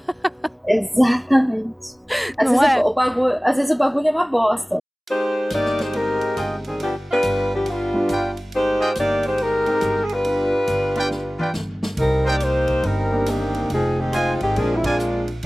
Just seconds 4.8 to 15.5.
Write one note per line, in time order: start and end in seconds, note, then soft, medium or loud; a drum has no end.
5.07 5.49 G#3 medium
5.07 5.49 D#4 medium
5.07 5.50 G4 medium
5.07 5.49 C5 medium
5.07 ride soft
5.50 6.21 G1 medium
5.50 5.80 A#3 medium
5.50 5.80 D#4 medium
5.50 5.80 G4 medium
5.50 5.80 D5 medium
5.50 hi-hat pedal soft
5.50 ride medium
5.65 snare soft
5.79 5.95 G#3 medium
5.79 5.95 D#4 medium
5.79 5.95 G4 medium
5.79 5.95 C5 medium
5.79 snare soft
5.79 ride soft
5.93 6.59 G#3 soft
5.93 6.38 G#3 medium
5.93 6.60 C4 soft
5.93 6.60 D#4 soft
5.93 6.38 D#4 medium
5.93 6.60 G4 soft
5.93 6.38 G4 medium
5.93 6.38 A#4 loud
5.93 ride soft
6.21 ride soft
6.37 7.07 G1 medium
6.37 6.56 F4 medium
6.37 6.56 G#4 medium
6.37 6.56 D#5 medium
6.37 6.56 G5 medium
6.37 hi-hat pedal soft
6.37 ride medium
6.64 6.80 D#3 medium
6.64 6.80 G3 medium
6.64 6.80 C4 medium
6.64 6.80 G#4 medium
6.64 ride soft
6.80 6.95 F3 medium
6.80 6.94 B3 medium
6.80 6.94 D4 medium
6.80 6.94 G4 medium
6.80 ride medium
7.11 7.50 G3 medium
7.11 7.50 D4 medium
7.11 7.50 F4 medium
7.11 7.50 B4 medium
7.23 7.93 G1 medium
7.23 hi-hat pedal medium
7.23 ride medium
7.54 7.67 F3 medium
7.54 7.67 B3 medium
7.54 7.67 D4 medium
7.54 7.67 G4 medium
7.66 8.39 G3 medium
7.66 8.39 B3 medium
7.66 8.39 D4 medium
7.66 8.39 F4 medium
7.66 ride medium
7.93 8.08 G3 medium
7.93 8.08 B3 medium
7.93 8.08 D4 soft
7.93 8.08 F4 medium
8.09 8.80 G1 medium
8.09 8.29 F4 medium
8.09 8.29 B4 medium
8.09 8.29 D5 medium
8.09 8.29 G5 medium
8.09 hi-hat pedal soft
8.09 ride medium
8.37 ride soft
8.52 8.94 G#3 medium
8.52 8.94 D#4 medium
8.52 8.94 G4 medium
8.52 8.94 C5 medium
8.52 ride soft
8.80 8.91 F4 medium
8.80 8.91 G#4 medium
8.80 8.91 D#5 medium
8.80 8.91 G5 medium
8.95 9.66 G1 medium
8.95 9.23 A#3 medium
8.95 9.23 D#4 medium
8.95 9.23 G4 medium
8.95 9.23 D5 medium
8.95 hi-hat pedal medium
8.95 ride medium
9.23 9.40 G#3 medium
9.23 9.40 D#4 medium
9.23 9.40 G4 medium
9.23 9.40 C5 medium
9.23 ride soft
9.38 10.02 G#3 medium
9.38 10.02 D#4 medium
9.38 10.02 G4 medium
9.38 10.02 A#4 loud
9.38 ride soft
9.66 9.80 G#3 medium
9.66 9.81 C4 medium
9.66 9.81 D#4 soft
9.66 9.81 G4 medium
9.66 ride soft
9.81 10.52 G1 medium
9.81 hi-hat pedal medium
9.81 ride medium
10.03 10.11 G#4 medium
10.09 11.56 G3 medium
10.09 11.56 D4 medium
10.09 11.56 F4 medium
10.09 11.56 B4 medium
10.09 ride soft
10.24 10.50 B3 soft
10.24 10.50 D4 soft
10.24 10.51 F4 soft
10.24 10.51 G4 soft
10.24 ride medium
10.67 11.38 G1 medium
10.67 hi-hat pedal soft
10.67 ride medium
10.95 11.10 B3 medium
10.95 11.10 D4 soft
10.95 11.06 F4 medium
10.95 11.10 F4 soft
10.95 11.10 G4 medium
10.95 11.06 B4 medium
10.95 11.06 D5 medium
10.95 11.06 G5 medium
10.95 ride soft
11.11 snare soft
11.39 11.49 F4 medium
11.39 11.49 B4 medium
11.39 11.49 D5 medium
11.39 11.49 G5 medium
11.39 high tom medium
11.54 11.94 G1 medium
11.54 snare medium
11.54 hi-hat pedal soft
11.83 snare medium
11.97 12.80 C2 medium
11.97 12.24 G3 medium
11.97 12.24 C4 medium
11.97 12.24 D#4 medium
11.97 12.24 A#4 medium
11.97 kick medium
11.97 ride medium
12.25 12.41 A#3 medium
12.25 12.36 D#4 medium
12.25 12.42 D#4 medium
12.25 12.41 G4 medium
12.25 12.36 A#4 medium
12.25 12.35 C5 medium
12.25 12.42 D5 medium
12.25 12.36 G5 medium
12.40 12.85 A#3 medium
12.40 12.84 D#4 medium
12.40 12.85 G4 medium
12.40 12.85 C5 medium
12.40 hi-hat pedal soft
12.40 ride medium
12.68 kick soft
12.68 ride soft
12.83 13.66 G1 medium
12.83 13.28 G3 medium
12.83 13.27 C4 medium
12.83 13.28 D#4 medium
12.83 13.28 A#4 medium
12.83 ride soft
13.10 13.66 A#3 medium
13.10 13.67 D4 medium
13.10 13.67 D#4 soft
13.10 13.67 G4 medium
13.26 13.71 D#3 medium
13.26 13.71 A#3 medium
13.26 13.71 C4 medium
13.26 13.71 G4 medium
13.26 hi-hat pedal medium
13.26 ride medium
13.54 ride soft
13.70 14.37 F1 medium
13.70 13.98 F3 medium
13.70 13.98 C4 medium
13.70 13.98 D#4 medium
13.70 13.98 G#4 medium
13.70 ride medium
14.00 14.14 D#3 medium
14.00 14.14 G#3 medium
14.00 14.14 C4 medium
14.00 14.14 G4 medium
14.13 14.41 G#3 medium
14.13 14.41 C4 medium
14.13 14.42 D#4 medium
14.13 14.32 F4 medium
14.13 14.42 F4 medium
14.13 14.32 C5 medium
14.13 14.32 D#5 medium
14.13 14.32 G#5 medium
14.13 hi-hat pedal medium
14.13 ride medium
14.40 14.55 G#1 medium
14.40 14.56 D#3 medium
14.40 14.56 G#3 medium
14.40 14.56 C4 medium
14.40 14.56 G4 medium
14.40 ride soft
14.56 15.39 A#1 medium
14.56 14.75 F3 medium
14.56 15.22 G#3 medium
14.56 14.76 A#3 medium
14.56 15.22 C4 medium
14.56 14.75 D4 medium
14.56 15.22 D4 soft
14.56 15.23 F4 medium
14.56 14.76 G#4 medium
14.56 ride soft
14.76 14.84 E4 medium
14.84 15.28 G#3 medium
14.84 15.28 A#3 medium
14.84 15.28 D4 medium
14.84 14.95 F4 medium
14.84 15.28 F4 medium
14.84 14.95 A#4 medium
14.84 14.95 D5 medium
14.84 14.95 G#5 medium
14.84 kick medium
14.84 ride medium
14.99 hi-hat pedal medium
15.28 ride soft
15.43 ride medium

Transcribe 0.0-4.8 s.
Exatamente. Às, Não vezes, é? o, o bagulho, às vezes o bagulho é uma bosta.